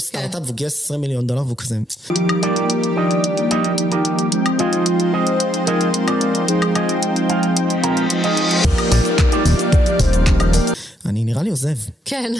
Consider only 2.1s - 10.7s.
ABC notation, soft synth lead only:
X:1
M:4/4
L:1/8
Q:1/4=111
K:Eb
V:1 name="Soft synth lead"
G B2 d4 z | z F2 c2 B3 | A3 z4 z | B3 d d c2 B |]